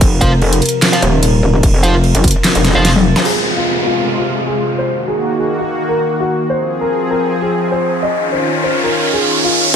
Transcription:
Already playing: C3 F3 A#4
0.01 F1, kick, closed hi-hat, crash
0.21 F4 C5 F5, kick, closed hi-hat
0.42 crash
0.53 closed hi-hat
0.62 closed hi-hat
0.66 closed hi-hat
0.69 closed hi-hat
0.82 snare, clap, closed hi-hat, crash
0.93 F4 C5 F5, closed hi-hat
1.02 D#1, closed hi-hat
1.23 closed hi-hat, crash
1.43 D#1
1.63 kick, closed hi-hat, crash
1.74 F1
1.83 F4 C5 F5, closed hi-hat
2.04 crash
2.15 F#1, closed hi-hat
2.24 kick, closed hi-hat
2.28 closed hi-hat
2.31 closed hi-hat
2.44 snare, clap, closed hi-hat, crash
2.55 F1, closed hi-hat
2.65 snare, closed hi-hat
2.75 F1 F4 C5 F5
2.85 snare, closed hi-hat, crash
2.96 high tom
3.16 snare, zap
3.25 C3 G#3 F4 G#4, crash, downlifter
3.57 F4
3.86 F4
4.17 F4
4.47 G#4
4.78 C5
4.88 D#3 A#3 F#4
5.08 G#4
5.39 G#4
5.59 F#4
5.89 A#4
6.20 F#4
6.50 F3 C4 G#4 C5, riser
6.81 A#4
7.11 A#4
7.42 G#4
7.71 C5
8.03 D#5
8.12 D#3 C#4 F4
8.32 C5
8.63 C5
8.84 A#4
9.13 G#4
9.44 F4

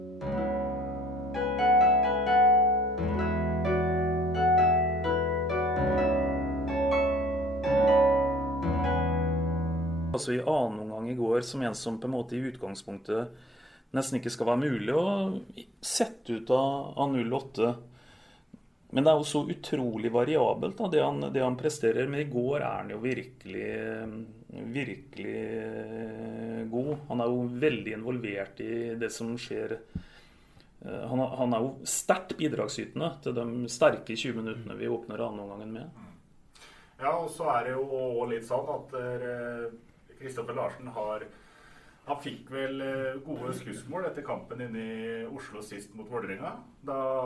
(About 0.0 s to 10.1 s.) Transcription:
Already playing: F#2 F#3 A3 F#4 G#4 E5 F#5
0.21 C#2
0.27 G#3
0.32 B3
0.37 E4
1.34 B4 G#5
1.58 A4 F#5
1.81 G#4 E5
2.03 B4 G#5
2.26 A4 F#5
2.98 E2
3.03 G#3
3.08 B3
3.14 F#4
3.19 G#4 E5
3.65 F#4 D5
4.34 A4 F#5
4.58 G#4 E5
5.04 E4 B4
5.49 F#4 D5
5.76 C#2
5.81 G#3
5.87 B3
5.92 D#4
5.98 G#4 E5
6.68 C#5 A5
6.91 E5 C#6
7.63 C#2 C#5 A5
7.71 G#3
7.76 B3
7.82 D#4
7.87 D#5 B5
8.62 E2
8.68 G#3
8.73 B3
8.78 E4
8.84 B4 G#5

